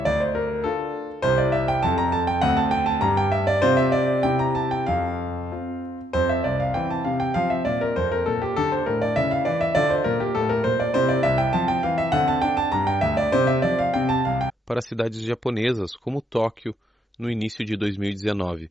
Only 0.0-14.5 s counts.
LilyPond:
<<
  \new Staff \with { instrumentName = "Grand piano" } { \time 2/4 \key f \major \tempo 4 = 100 << { d''16 c''16 bes'8 a'4 | c''16 d''16 e''16 g''16 a''16 bes''16 a''16 g''16 | ges''16 a''16 g''16 a''16 bes''16 g''16 e''16 d''16 | c''16 e''16 d''8 g''16 bes''16 a''16 g''16 |
f''4. r8 | c''16 e''16 d''16 f''16 g''16 a''16 f''16 g''16 | f''16 e''16 d''16 bes'16 c''16 bes'16 a'16 g'16 | a'16 c''16 bes'16 d''16 fes''16 f''16 d''16 fes''16 |
d''16 c''16 bes'16 g'16 a'16 bes'16 c''16 d''16 | c''16 d''16 e''16 g''16 a''16 g''16 f''16 e''16 | fis''16 a''16 g''16 a''16 bes''16 g''16 e''16 d''16 | c''16 e''16 d''16 f''16 g''16 a''16 f''16 g''16 | } \\ { r2 | r2 | r2 | r2 |
r2 | c'4 c'4 | c'2 | d'4 fes'4 |
f'2 | e'4 c'4 | c'4 d'4 | c'4 c'4 | } >> }
  \new Staff \with { instrumentName = "Grand piano" } { \clef bass \time 2/4 \key f \major d,4 <d' f'>4 | <c, e' g'>4 <f, c' a'>4 | <d, c' a'>4 <g, d' g'>4 | <c c' f'>4 <c c' e'>4 |
f,4 <c' f'>4 | f,8 c,8 e8 c8 | f8 bes,8 f,8 bes,8 | d8 a,8 des8 fes8 |
d8 bes,8 a,8 bes,8 | c8 c,8 f8 e8 | d8 d'8 g,8 d,8 | c8 f8 c8 c,8 | }
>>